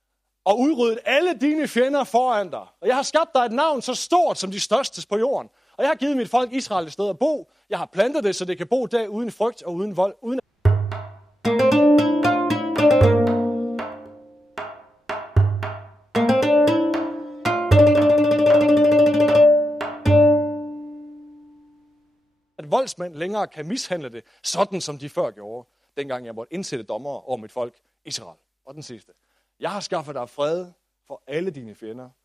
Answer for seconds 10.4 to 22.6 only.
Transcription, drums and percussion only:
10.65 darbuka dum
10.92 darbuka tek
11.45 darbuka tek
11.58 darbuka ka
11.71 darbuka ka
12.23 darbuka tek
12.76 darbuka tek
13.01 darbuka dum
13.27 darbuka tek
13.79 darbuka tek
13.92 darbuka ka
14.06 darbuka ka
14.58 darbuka tek
15.09 darbuka tek
15.36 darbuka dum
15.63 darbuka tek
16.15 darbuka tek
16.28 darbuka ka
16.41 darbuka ka
16.94 darbuka tek
17.45 darbuka tek
17.71 darbuka dum
17.97 darbuka tek
18.50 darbuka tek
18.63 darbuka ka
18.76 darbuka ka
19.02 darbuka ka
19.28 darbuka tek
19.81 darbuka tek
20.07 darbuka dum

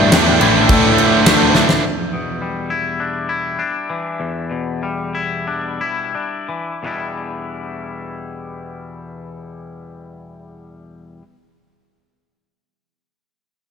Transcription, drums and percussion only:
0.12 snare, crash
0.41 crash
0.69 kick, crash
0.98 crash
1.26 snare, crash
1.55 snare
1.69 snare

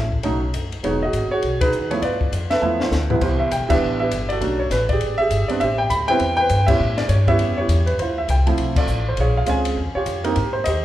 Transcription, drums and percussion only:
0.12 kick
0.23 ride
0.54 hi-hat pedal, ride
0.72 ride
0.84 ride
1.13 hi-hat pedal, ride
1.42 ride
1.61 kick, ride
1.72 hi-hat pedal
1.91 ride
2.02 ride
2.21 kick
2.33 hi-hat pedal, ride
2.51 snare, ride
2.80 snare
2.92 snare, hi-hat pedal
3.10 floor tom
3.21 kick, crash
3.51 hi-hat pedal, ride
3.70 kick, crash
4.11 hi-hat pedal, ride
4.30 ride
4.41 ride
4.71 snare, hi-hat pedal, ride
4.89 kick, ride
5.01 ride
5.31 hi-hat pedal, ride
5.49 ride
5.61 ride
5.90 hi-hat pedal, ride
6.08 ride
6.20 ride
6.49 hi-hat pedal, ride
6.68 kick, crash
6.98 snare, ride
7.09 hi-hat pedal, ride
7.27 kick, ride
7.39 ride
7.69 hi-hat pedal, ride
7.87 ride
7.99 ride
8.29 hi-hat pedal, ride
8.47 ride
8.58 ride
8.76 kick, crash
8.87 hi-hat pedal
9.17 ride
9.46 hi-hat pedal, ride
9.65 ride
10.06 hi-hat pedal, ride
10.24 ride
10.36 ride
10.65 hi-hat pedal, ride

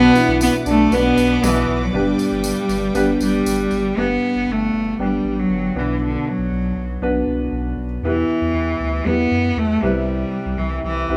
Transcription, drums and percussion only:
0.15 tambourine
0.41 tambourine
0.66 tambourine
0.92 tambourine
1.18 tambourine
1.44 tambourine
2.19 tambourine
2.44 tambourine
2.69 tambourine
2.95 tambourine
3.20 tambourine
3.46 tambourine
3.71 tambourine

